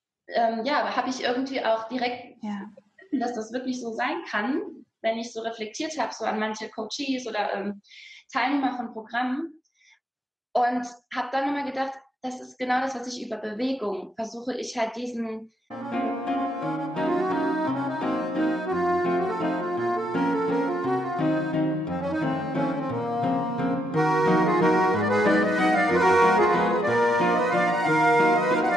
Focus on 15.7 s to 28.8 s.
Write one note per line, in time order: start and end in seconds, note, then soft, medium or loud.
15.70 15.83 A#2 soft
15.70 15.81 C4 medium
15.80 15.92 C#4 soft
15.91 15.99 A#3 medium
15.91 16.11 A#3 medium
15.91 16.11 C4 soft
15.91 16.11 C#4 soft
15.91 16.11 F4 soft
16.02 16.09 A3 soft
16.09 16.27 A#3 soft
16.27 16.46 A#3 soft
16.27 16.35 C4 medium
16.27 16.46 C4 soft
16.27 16.45 C#4 soft
16.27 16.46 F4 medium
16.36 16.43 C#4 soft
16.42 16.63 C4 medium
16.60 16.89 D#3 medium
16.60 16.76 C#4 medium
16.78 16.86 C#4 medium
16.95 17.15 F#3 medium
16.95 17.16 A#3 soft
16.95 17.15 C#4 soft
16.95 17.08 D#4 medium
16.95 17.16 D#4 soft
17.07 17.21 F4 medium
17.18 17.32 F#4 medium
17.30 17.50 F#3 medium
17.30 17.50 A#3 soft
17.30 17.50 C#4 soft
17.30 17.67 D#4 medium
17.30 17.50 D#4 soft
17.65 17.93 C3 medium
17.65 17.70 C4 medium
17.74 17.87 C#4 medium
17.88 18.01 D#4 medium
18.01 18.20 F#3 medium
18.01 18.20 A#3 soft
18.01 18.38 C4 medium
18.01 18.20 C4 medium
18.01 18.20 D#4 medium
18.35 18.54 F#3 soft
18.35 18.54 A#3 soft
18.35 18.54 C4 soft
18.35 18.65 D#4 medium
18.35 18.54 D#4 soft
18.67 18.73 F#4 medium
18.71 18.98 F2 soft
18.71 19.05 F4 medium
19.04 19.24 F3 soft
19.04 19.24 A3 soft
19.04 19.24 C4 soft
19.04 19.24 F4 soft
19.04 19.19 F4 medium
19.19 19.31 F#4 medium
19.29 19.42 A4 medium
19.40 19.60 F3 soft
19.40 19.60 A3 soft
19.40 19.60 C4 soft
19.40 19.61 D#4 medium
19.40 19.60 F4 soft
19.60 19.76 F4 medium
19.77 20.05 A#2 medium
19.77 19.97 F4 medium
19.96 20.14 A4 medium
20.14 20.33 F3 medium
20.14 20.32 A#3 soft
20.14 20.32 C4 soft
20.14 20.33 C#4 medium
20.14 20.33 A#4 medium
20.33 20.50 A4 medium
20.48 20.67 F3 soft
20.48 20.67 A#3 soft
20.48 20.67 C4 soft
20.48 20.67 C#4 soft
20.48 20.69 A#4 medium
20.68 20.85 F4 medium
20.84 21.10 C3 medium
20.84 21.03 F#4 medium
21.02 21.20 F4 medium
21.19 21.37 D#3 medium
21.19 21.37 F#3 soft
21.19 21.37 C4 soft
21.19 21.52 D#4 medium
21.19 21.37 D#4 medium
21.53 21.71 D#3 soft
21.53 21.71 F#3 soft
21.53 21.71 C4 soft
21.53 21.71 D#4 soft
21.87 22.13 F2 medium
21.87 22.00 C4 medium
22.01 22.12 C#4 medium
22.12 22.23 D#4 medium
22.21 22.39 D#3 soft
22.21 22.39 F3 soft
22.21 22.39 A3 soft
22.21 22.39 C4 medium
22.21 22.54 C4 medium
22.55 22.73 D#3 soft
22.55 22.73 F3 soft
22.55 22.73 A3 soft
22.55 22.73 C4 soft
22.55 22.79 C#4 medium
22.79 22.90 C4 medium
22.89 23.15 A#2 medium
22.89 23.74 A#3 medium
23.22 23.41 C#3 medium
23.22 23.41 F3 soft
23.22 23.42 A#3 soft
23.22 23.41 C4 medium
23.58 23.77 C#3 medium
23.58 23.77 F3 soft
23.58 23.77 A#3 soft
23.58 23.77 C4 medium
23.94 24.19 D#3 medium
23.94 24.42 F#4 medium
23.94 24.47 A#4 medium
24.26 24.44 F3 medium
24.26 24.44 F#3 medium
24.26 24.44 A#3 medium
24.26 24.44 D#4 medium
24.46 24.60 F4 medium
24.46 24.60 G#4 medium
24.60 24.78 F3 soft
24.60 24.78 F#3 soft
24.60 24.78 A#3 soft
24.60 24.78 D#4 medium
24.60 24.92 F#4 medium
24.60 24.94 A#4 medium
24.93 25.18 G#2 medium
24.93 25.02 G#4 medium
24.93 25.01 B4 medium
25.02 25.08 D5 medium
25.09 25.26 G#4 medium
25.09 25.27 B4 loud
25.25 25.42 F#3 medium
25.25 25.42 G#3 medium
25.25 25.43 B3 medium
25.25 25.42 D#4 medium
25.25 25.43 B4 medium
25.25 25.43 D5 medium
25.41 25.58 D#5 medium
25.45 25.58 B4 medium
25.57 25.75 F#3 medium
25.57 25.74 G#3 soft
25.57 25.75 B3 medium
25.57 25.75 D#4 medium
25.57 25.74 D#5 medium
25.57 25.75 F#5 loud
25.73 25.90 D5 medium
25.73 25.90 F5 medium
25.87 26.14 F2 medium
25.87 25.97 F4 medium
25.87 25.96 A#4 medium
25.95 26.03 B4 medium
26.00 26.36 F#4 medium
26.00 26.38 A#4 loud
26.22 26.39 F3 medium
26.22 26.39 G#3 medium
26.22 26.39 B3 medium
26.22 26.39 F4 medium
26.38 26.54 F4 medium
26.38 26.54 G#4 medium
26.52 26.71 F3 medium
26.52 26.71 G#3 medium
26.52 26.71 B3 medium
26.52 26.71 F4 medium
26.52 26.68 B4 medium
26.56 26.71 G#4 medium
26.70 26.77 B4 medium
26.74 26.81 G#4 medium
26.83 27.12 A#2 medium
26.83 27.37 D5 loud
26.88 27.34 A#4 medium
27.19 27.37 F3 medium
27.19 27.37 A#3 medium
27.19 27.37 D4 soft
27.19 27.37 F4 medium
27.34 27.51 D#5 medium
27.39 27.53 B4 medium
27.50 27.71 F3 medium
27.50 27.71 A#3 soft
27.50 27.70 F5 loud
27.54 27.71 D4 soft
27.54 27.71 F4 medium
27.54 27.70 D5 medium
27.67 27.85 A#5 medium
27.72 27.86 F#5 medium
27.84 28.11 D#3 medium
27.84 28.37 F5 loud
27.89 28.34 A#4 medium
28.19 28.36 F#3 medium
28.19 28.36 A#3 medium
28.19 28.37 D#4 medium
28.19 28.36 F4 medium
28.35 28.52 D#5 medium
28.41 28.54 B4 medium
28.51 28.68 F#3 medium
28.51 28.69 A#3 soft
28.51 28.68 D#4 soft
28.51 28.69 F4 medium
28.51 28.59 F5 medium
28.56 28.61 A#4 medium
28.63 28.77 F5 medium
28.63 28.68 F#5 medium
28.71 28.77 D5 medium